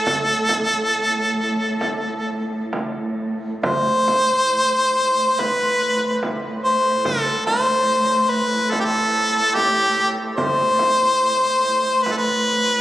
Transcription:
Already playing: A2 A4
0.07 frame drum
0.49 frame drum
1.81 frame drum
2.73 frame drum
3.62 A2 C5, frame drum
4.08 frame drum
5.39 B4, frame drum
6.23 frame drum
6.64 C5
7.05 A4, frame drum
7.46 C5, frame drum
8.30 B4
8.71 A4, frame drum
8.80 G4
8.85 A4
9.55 G4, frame drum
10.36 C5, frame drum
10.79 frame drum
12.03 B4, frame drum
12.12 A4
12.17 B4

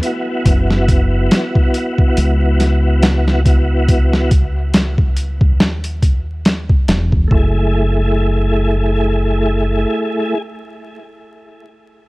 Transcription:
0.01 B3 E4, closed hi-hat
0.06 F#4
0.45 F#1, kick, closed hi-hat
0.70 snare
0.88 kick, closed hi-hat
1.31 snare, closed hi-hat
1.55 kick
1.74 closed hi-hat
1.98 kick
2.17 C#2, closed hi-hat
2.60 snare, closed hi-hat
3.03 snare, closed hi-hat
3.28 snare
3.45 B3 E4 F#4, kick, closed hi-hat
3.88 kick, closed hi-hat
4.13 snare
4.31 kick, closed hi-hat
4.74 snare, closed hi-hat
4.98 kick
5.17 closed hi-hat
5.41 D#2, kick
5.60 snare
5.84 closed hi-hat
6.02 kick, closed hi-hat
6.45 snare, closed hi-hat
6.70 kick
6.88 E1, snare, closed hi-hat
7.12 kick
7.28 F#1 A3 E4, kick
7.35 G#4

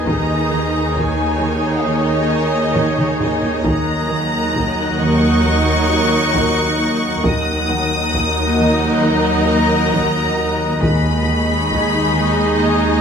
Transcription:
Already playing: D#5 G#5
0.06 D#2 D#3 D#4 G#4 C#5 D#5 A#5, taiko
0.51 D#3
0.95 D#3 C#5 G#5, taiko
1.39 D#3
1.85 D#3 D#5
2.30 D#4
2.74 D#3, taiko low-mid
2.98 taiko mid
3.20 D#4 D#5, taiko low-mid
3.43 taiko low
3.64 D#2 D#3 F#3 D#4 A#4 D#5 F#5 A#5 F#6 A#6, taiko
4.10 D#3
4.55 D#3, taiko
4.98 D#3 C#6
5.45 D#3
5.89 D#4
6.34 D#3, taiko
6.78 D#4
7.23 D#2 D#3 F#3 D#4 A#4 D#5 F#5 D#6, taiko
7.68 D#3 F#5
8.14 D#3, taiko
8.56 D#3 D#5
9.03 D#3 A#5
9.47 D#4
9.92 D#3, taiko
10.36 D#4
10.81 D#2 D#3 G#3 D#4 G#4 D#5 G#5 B5 C#6, taiko
11.25 D#3
11.71 D#3, taiko
12.16 D#3
12.59 D#3 A#5 D#6

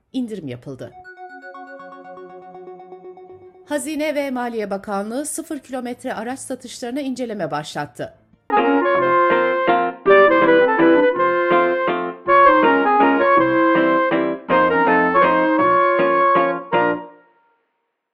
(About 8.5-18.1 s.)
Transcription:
8.52 C4 G#4
8.57 A#3 C4 C#4 F4
8.63 C#4 A#4
8.81 F4 C#5
8.95 F1 F4
9.02 C5
9.30 F3 A#3 C4 F4
9.67 F3 A#3 C4 F4
10.06 E1 G4
10.10 D5
10.27 E4 C5
10.41 E3 G3 C4 E4
10.47 B4
10.60 C4
10.67 A4
10.77 E3 G3 C4 E4 B4
10.95 D4
11.02 B4
11.12 F1 F4
11.19 C5
11.51 F3 A3 C4 F4
11.87 F3 A3 C4 F4
12.26 A#1 F4 C#5
12.46 D#4 C5
12.63 G#3 A#3 C#4 F4 A#4
12.84 C4 G#4
12.98 G#3 A#3 C#4
13.02 F4 A#4
13.19 F4 C#5
13.36 C2 E4 C5
13.75 E3 G3 C4 E4
14.11 E3 G3 C4 E4
14.48 F2 F3 A#3 C4 D#4 C5
14.70 C#4 A#4
14.84 F2 F3 A3 C4 D#4 A4
15.14 F4 C#5
15.21 F3 A3 C4 D#4 C5
15.26 D#4
15.58 A#1 C#5
15.63 F4
15.99 F3 A#3 C#4 F4
16.35 F3 A#3 C#4 F4
16.72 A#1 F3 A#3 D4 F4 A#4

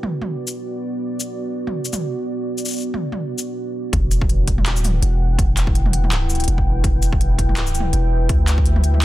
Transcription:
Already playing: B3 F#4 B4 D5
0.03 mid tom
0.22 mid tom
0.47 shaker
1.20 shaker
1.67 mid tom
1.85 shaker
1.93 mid tom, shaker
2.58 shaker
2.65 shaker
2.68 shaker
2.71 shaker
2.73 shaker
2.76 shaker
2.78 shaker
2.80 shaker
2.82 shaker
2.94 mid tom
3.12 mid tom
3.38 shaker
3.93 E1 E4 B4 F#5 G5, kick, closed hi-hat
4.11 closed hi-hat, shaker
4.21 kick
4.29 closed hi-hat
4.47 kick, closed hi-hat
4.58 mid tom
4.66 D#1, clap, closed hi-hat
4.76 shaker
4.85 closed hi-hat, mid tom, shaker
5.02 E1, closed hi-hat
5.38 E1, kick, closed hi-hat
5.57 clap, closed hi-hat, shaker
5.67 kick
5.75 closed hi-hat
5.86 mid tom
5.93 closed hi-hat
6.04 mid tom
6.12 clap, closed hi-hat
6.30 closed hi-hat, shaker
6.35 closed hi-hat
6.40 closed hi-hat
6.44 closed hi-hat
6.48 E1, closed hi-hat
6.58 kick
6.84 E1 E5, kick, closed hi-hat
7.03 closed hi-hat, shaker
7.13 kick
7.21 closed hi-hat
7.38 kick, closed hi-hat
7.49 mid tom
7.57 clap, closed hi-hat
7.67 shaker
7.75 closed hi-hat, shaker
7.80 mid tom
7.93 E1, closed hi-hat
8.29 D2, kick, closed hi-hat
8.48 clap, closed hi-hat, shaker
8.58 kick
8.66 closed hi-hat
8.76 mid tom
8.84 closed hi-hat
8.94 mid tom

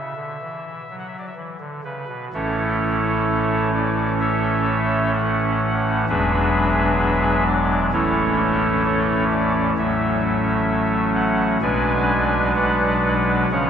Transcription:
Already playing: C#3 E5
0.16 D3
0.41 E3
0.90 F#3
0.99 F#5
1.08 E5
1.18 D5
1.27 E5
1.36 E3
1.60 D3
1.84 C#3 B4
2.08 B2
2.34 A1 A2 E3 A3 C#4 E4 A4 C#5
3.73 D5
4.20 A4 C#5 E5
5.15 F#5
6.09 E1 E2 F#3 G#3 D4 G#4 B4 E5
7.47 D5
7.93 A1 A2 E3 A3 C#4 E4 A4 C#5
8.85 E4 A4 C#5
9.31 D5
9.78 A1 A2 F#3 A3 C#4 E5
11.15 F#5
11.62 B1 B2 F#3 G#3 D4 B4 D5 G#5
12.55 B4 D5 F#5
13.51 C#3 F3 G#3 C#4 C#5 F#5

